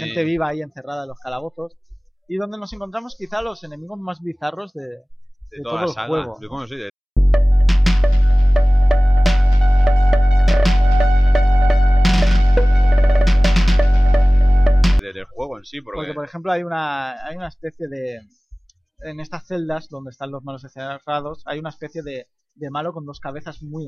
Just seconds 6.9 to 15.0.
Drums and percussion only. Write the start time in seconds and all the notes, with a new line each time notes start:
7.34 high bongo
7.69 snare
7.86 snare
8.04 high bongo
8.56 high bongo
8.91 high bongo
9.26 snare, high bongo
9.87 high bongo
10.13 high bongo
10.48 snare, high bongo
10.51 high bongo
10.54 high bongo
10.57 high bongo
10.60 high bongo
10.63 snare, high bongo
11.00 high bongo
11.35 high bongo
11.70 high bongo
12.05 snare
12.09 snare
12.14 snare
12.18 snare
12.22 snare, high bongo
12.27 snare
12.31 snare
12.35 snare
12.57 high bongo
12.92 high bongo
12.98 high bongo
13.04 high bongo
13.10 high bongo
13.15 high bongo
13.21 high bongo
13.27 snare
13.44 snare, high bongo
13.56 snare
13.68 snare
13.79 high bongo
14.14 high bongo
14.66 high bongo
14.84 snare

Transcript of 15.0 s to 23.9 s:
de- del juego en sí, porque, Porque, por ejemplo, hay una, hay una especie de. En estas celdas donde están los malos encerrados, hay una especie de, de malo con dos cabezas muy